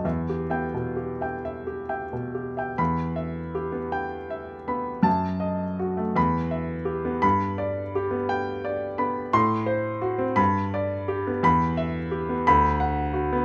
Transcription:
<<
  \new Staff \with { instrumentName = "Grand piano" } { \time 6/8 \key e \minor \tempo 4. = 56 << { r8 g''16 r2 r16 | b''4 r2 | a''4 r8 b''4 r8 | b''4 r2 |
c'''4 r8 b''4 r8 | b''4 r8 b''4 r8 | } \\ { e''16 g'16 e''16 b,16 g'16 <e'' g''>16 e''16 g'16 <e'' g''>16 b,16 g'16 <e'' g''>16 | r8 e''8 g'8 g''8 e''8 b''8 | r8 dis''8 fis'8 r8 e''8 g'8 | r8 d''8 g'8 g''8 d''8 b''8 |
r8 c''8 fis'8 r8 d''8 g'8 | r8 e''8 g'8 r8 fis''8 fis'8 | } >> }
  \new Staff \with { instrumentName = "Grand piano" } { \time 6/8 \key e \minor e,8 b8. r4. r16 | e,4~ e,16 b8 r8. b8 | fis,4~ fis,16 a16 e,4~ e,16 b16 | g,4~ g,16 b8 r8. b8 |
a,4~ a,16 c'16 g,4~ g,16 b16 | e,4~ e,16 b16 d,4~ d,16 b16 | }
>>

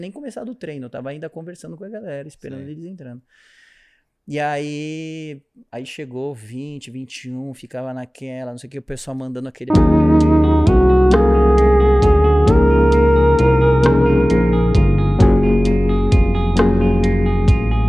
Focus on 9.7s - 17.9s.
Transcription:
<<
  \new Staff \with { instrumentName = "Duduk" } { \time 6/8 \key ees \dorian \tempo 4. = 44 ees'4 ges'8 aes'4. | bes'2~ bes'8 r8 | r2. | }
  \new Staff \with { instrumentName = "Clean electric guitar" } { \time 6/8 \key ees \dorian ees16 des'16 aes16 ges'16 des'16 ges'16 ees16 des'16 aes16 ges'16 des'16 ges'16 | des16 f'16 bes16 aes'16 f'16 aes'16 des16 f'16 bes16 aes'16 f'16 aes'16 | ges16 f'16 bes16 aes'16 f'16 aes'16 ges16 f'16 bes16 aes'16 f'16 aes'16 | }
  \new Staff \with { instrumentName = "Reed electric piano" } { \time 6/8 \key ees \dorian <ges bes des' f' aes'>4 r8 <ges bes des' a' bes' f''>4 r8 | <f bes des' ees' g' aes'>4 r8 <f bes des' ees' aes'>4 r8 | <ges bes des' f' aes'>4 r8 <ges bes des' f' aes'>4 r8 | }
  \new Staff \with { instrumentName = "Analog synth bass" } { \clef bass \time 6/8 \key ees \dorian ees,4 c,4. d,8 | des,4 c,4 bes,,8 g,,8 | ges,,4 f,,4. a,,8 | }
  \new DrumStaff \with { instrumentName = "Drums" } \drummode { \time 6/8 <hh bd>8 hh8 <hh bd>8 <hh ss>8 hh8 <hh bd>8 | <hh bd>8 hh8 hh8 <hh ss>8 hh8 <hh bd>8 | <hh bd>8 hh8 <hh bd>8 <hh ss>8 hh8 <hh bd>8 | }
>>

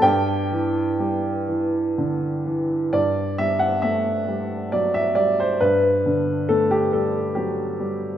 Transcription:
<<
  \new Staff \with { instrumentName = "Upright piano" } { \time 3/4 \key g \major \tempo 4 = 67 <g' g''>2 r4 | d''8 e''16 fis''16 e''4 d''16 e''16 d''16 c''16 | b'4 a'16 g'16 a'8 g'4 | }
  \new Staff \with { instrumentName = "Upright piano" } { \clef bass \time 3/4 \key g \major g,8 e8 g8 e8 d8 e8 | g,8 g8 a8 g8 fis8 g8 | g,8 d8 a8 g8 fis8 g8 | }
>>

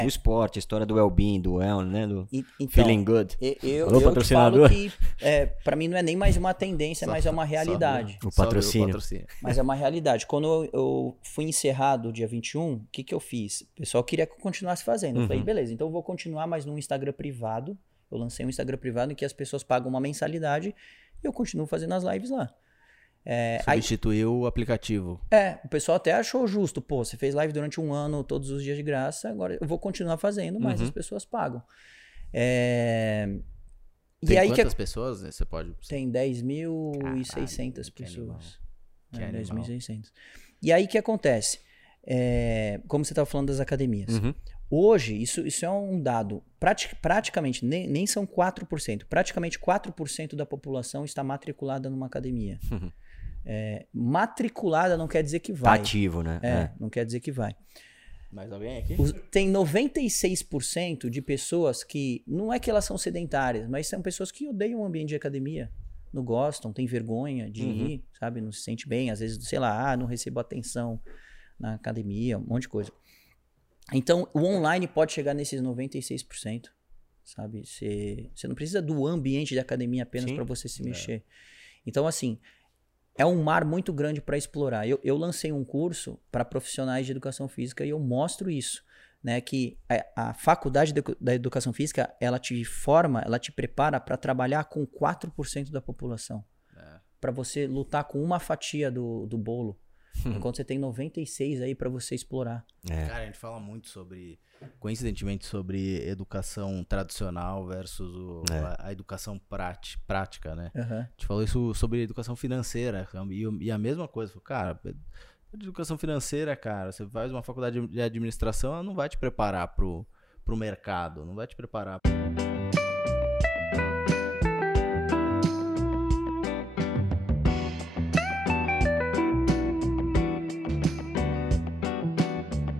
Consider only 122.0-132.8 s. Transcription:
<<
  \new Staff \with { instrumentName = "Electric slide guitar" } { \time 4/4 \key e \minor \tempo 4 = 89 r4 d''4 e''8 b'8 b'8 a'16 g'16~ | g'8 e'2 r4. | r4 g''8 a''16 g''16 d''16 b'16 e'4.~ | e'4. r2 r8 | }
  \new Staff \with { instrumentName = "Clean electric guitar" } { \time 4/4 \key e \minor <g b d'>16 r16 <g b d'>16 <b d'>16 r4. <g b d'>16 r16 <g b d'>16 r8. | <g b d'>16 r16 <g b d'>16 <b d'>16 r4. <g b d'>16 r16 <g b d'>16 r8. | <g b d' fis'>16 r4 r16 <g b d' fis'>16 <b d' fis'>16 r8 <g b d' fis'>16 r16 <g b d' fis'>16 r8. | <g b d' fis'>16 r4 r16 <g b d' fis'>16 <b d' fis'>16 r8 <g b d' fis'>16 r16 <g b d' fis'>16 r8. | }
  \new Staff \with { instrumentName = "Double bass" } { \clef bass \time 4/4 \key e \minor e,16 e,8 g,8 r16 b,,8 r16 e,16 e,4 e8~ | e16 e,16 r16 g,8. b,,4. e,16 g,8 d,16 | e,8 r16 e,8. e,8 e,8 r16 b,,16 r16 e,16 b,,16 e,16 | e8. d,8. d,8 e,8 r16 e16 r16 e,16 d,8 | }
  \new DrumStaff \with { instrumentName = "Drums" } \drummode { \time 4/4 <hh bd>8 hh8 <hh sn tamb>8 hh8 <hh bd>8 hh8 <hh sn tamb>8 <hh bd>8 | <hh bd>8 hh8 <hh sn tamb>8 hh8 <hh bd>8 hh8 sn16 tommh16 toml16 tomfh16 | <cymc bd>8 hh8 <hh sn tamb>8 hh8 <hh bd>8 hh8 <hh sn tamb>8 hh8 | <hh bd>8 hh16 sn16 <hh sn tamb>8 hh8 <hh bd>8 hh8 <hh sn tamb>8 hh8 | }
>>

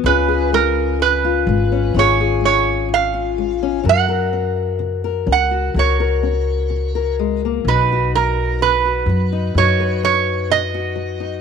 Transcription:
<<
  \new Staff \with { instrumentName = "Resonator guitar played with a steel bar" } { \time 4/4 \key b \major \tempo 4 = 63 b'8 ais'8 b'4 cis''8 cis''8 eis''4 | fis''4. fis''8 cis''4. r8 | b'8 ais'8 b'4 cis''8 cis''8 dis''4 | }
  \new Staff \with { instrumentName = "Steel-string acoustic guitar" } { \time 4/4 \key b \major << { <cis' eis' gis'>16 gis'4 eis'8 cis'16 <cis' eis' gis'>16 gis'4 eis'8 cis'16 | <fis' ais'>16 ais'4 ais'8 fis'16 <fis' ais'>16 ais'4 ais'8. | <dis' fis'>16 fis'4 fis'8 dis'16 <dis' fis' b'>16 b'4 fis'8 dis'16 | } \\ { cis8 gis8 gis,8 gis8 cis8 gis8 gis,8 gis8 | fis8 cis'8 cis8 cis'8 fis8 cis'8 cis8 gis16 ais16 | b,8 fis8 b,8 fis8 b,8 fis8 b,8 fis8 | } >> }
  \new Staff \with { instrumentName = "Upright bass" } { \clef bass \time 4/4 \key b \major cis,4. gis,,8 gis,,2 | fis,4. cis,8 cis,2 | b,,4. fis,8 fis,2 | }
>>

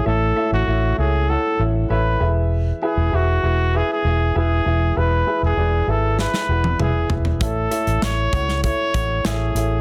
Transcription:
<<
  \new Staff \with { instrumentName = "Upright piano" } { \time 4/4 \key a \major \tempo 4 = 98 <e' a' cis'' e''>8 <e' a' cis'' e''>8 <e' a' cis'' e''>8 <e' a' cis'' e''>8 <e' a' cis'' fis''>8 <e' a' cis'' e''>8 <e' a' cis'' e''>8 <e' gis' b' e''>8~ | <e' gis' b' e''>8 <e' gis' b' e''>8 <e' gis' b' e''>8 <e' gis' b' e''>8 <e' gis' b' e''>8 <e' gis' b' e''>8 <e' gis' b' e''>8 <e' gis' b' e''>8 | <e' gis' b' e''>8 <e' gis' b' e''>8 <e' gis' b' d''>8 <e' gis' b' e''>8 <e' gis' b' e''>8 <e' gis' b' fis''>8 <e' gis' b' e''>8 <e' b' e''>8 | <e' a' cis'' e''>8 <e' a' cis'' e''>8 r8 <e' a' cis'' fis''>8 <e' a' cis'' e''>8 <e' a' fis''>8 <e' a' cis'' e''>8 <e' a' cis'' e''>8 | }
  \new Staff \with { instrumentName = "Upright piano" } { \clef bass \time 4/4 \key a \major a,4. r2 e8~ | e4 r2 r8 e8~ | e4 r2. | a,4. r2 r8 | }
  \new Staff \with { instrumentName = "Trumpet" } { \time 4/4 \key a \major a'8. fis'8. gis'8 a'8 r8 b'8. r16 | r8 gis'8 fis'4 gis'16 gis'8. gis'4 | b'8. gis'8. a'8 b'4 gis'8 r8 | a'4 cis''4 cis''4 gis'4 | }
  \new Staff \with { instrumentName = "Fingered electric bass" } { \clef bass \time 4/4 \key a \major a,,8 r16 a,,16 a,,8 cis,8. r16 a,,8 a,,8 e,,8~ | e,,8 r16 e,,16 e,,8 e,,8. r16 e,,8 e,,8 e,,8 | e,,8 r16 e,,16 e,,8 gis,,8. r16 e,,8 e,,8 e,,8 | a,,8 r16 a,,16 a,,8 cis,8. r16 a,,8 a,,8 a,,8 | }
  \new DrumStaff \with { instrumentName = "Drums" } \drummode { \time 4/4 r4 r4 r4 r4 | r4 r4 r4 r4 | r4 r4 sn16 sn8 tommh16 toml8 tomfh16 tomfh16 | <hh bd>8 hh16 hh16 <hh sn>8 <hh bd>16 sn16 <hh bd>8 <hh bd>8 <hh sn>8 hh8 | }
>>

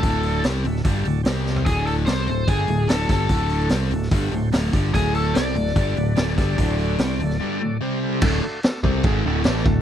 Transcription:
<<
  \new Staff \with { instrumentName = "Electric slide guitar" } { \time 4/4 \key d \mixolydian \tempo 4 = 146 a'4 r2. | gis'8 a'8 c''4 gis'4 a'8 a'8~ | a'4 r2. | gis'8 a'8 d''2.~ |
d''2. r4 | r1 | }
  \new Staff \with { instrumentName = "Tonewheel organ" } { \time 4/4 \key d \mixolydian <d' fis' a' d''>8 <d' fis' a' d''>8 <d' fis' a' d''>8 <d' fis' a' e''>8 <d' fis' a' d''>8 <d' fis' a' d''>8 <g c' g' c''>8 <g c' g' c''>8 | <a d' fis' a'>8 <a d' fis' a'>8 <a d' fis' a'>8 <a d' fis' a'>8 <a d' fis' a'>8 <a d' fis' a'>8 <a d' fis' a'>8 <a d' fis' a'>8 | <a d' fis' a'>8 <a d' fis' a'>8 <a d' fis' a'>8 <a d' fis' a'>8 <a d' fis' b'>8 <a d' fis' c''>8 <a d' fis' a'>8 <a d' fis' a'>8 | <a d' fis' c''>8 <a d' fis' a'>8 <a d' fis' a'>8 <a d' fis' a'>8 <a d' fis' a'>8 <a d' fis' b'>8 <a d' fis' a'>8 <a d' fis' a'>8 |
<a d' fis' c''>8 <a d' fis' a'>8 <a d' fis' c''>8 <a d' fis' a'>8 <a d' fis' a'>8 <a d' fis' a'>8 <g c' g' c''>8 <g c' g' a'>8 | <a d' fis' a'>8 <a d' fis' a'>8 <a d' fis' a'>8 <a d' fis' a'>8 <a d' fis' a'>8 <a d' fis' a'>8 <a d' fis' a'>8 <a d' fis' a'>8 | }
  \new Staff \with { instrumentName = "Overdriven electric guitar" } { \clef bass \time 4/4 \key d \mixolydian <d, a, d>4 <c g c'>8 <d, a,>8 <g, d g>8 <d, a,>8 <c g c'>4 | <d, a, d>4 <c g c'>8 <d, a,>8 <g, d g>8 <d, a,>8 <d, a, d>8 <g, d g>8 | <d, a, d>4 <c g c'>8 <d, a,>8 <g, d g>8 <d, a,>8 <d, a, d>8 <g, d g>8 | <d, a, d>4 <c g c'>8 <d, a,>8 <g, d g>8 <d, a,>8 <d, a, d>8 <g, d g>8 |
<d, a, d>4 <c g c'>8 <d, a,>8 <g, d g>8 <d, a,>8 <c g c'>4 | <d, a, d>8 r4 <c g c'>8 <gis, ees gis>8 <d, a, d>8 <a, e a>8 <d, a,>8 | }
  \new Staff \with { instrumentName = "Picked electric bass" } { \clef bass \time 4/4 \key d \mixolydian d,,4 c,8 d,,8 g,,8 d,,8 c,4 | d,,4 c,8 d,,8 g,,8 d,,8 d,,8 g,,8 | d,,4 c,8 d,,8 g,,8 d,,8 d,,8 g,,8 | d,,4 c,8 d,,8 g,,8 d,,8 d,,8 g,,8 |
d,,4 c,8 d,,8 r2 | d,,8 r4 c,8 gis,,8 d,,8 a,,8 d,,8 | }
  \new DrumStaff \with { instrumentName = "Drums" } \drummode { \time 4/4 <hho bd>8 hho8 <hho sn>8 hho16 sn16 <hho bd>8 hho8 <hho sn>8 sn16 tomfh16 | <hho bd>8 hho8 <hho sn>8 hho8 <hho bd>8 hho8 <hho sn>8 <hho bd sn>8 | <hho bd>8 hho8 <hho sn>8 hho16 sn16 <hho bd>8 hho8 <hho sn>8 <hho bd>8 | <hho bd>8 hho8 <hho sn>8 hho16 sn16 <hho bd>8 hho8 <hho sn>8 <hho bd sn>8 |
<hho bd>8 hho8 <hho sn>8 hho16 sn16 r4 r4 | <cymc bd>4 <cymc sn>8 bd8 <cymc bd>4 <cymc sn>16 sn16 bd8 | }
>>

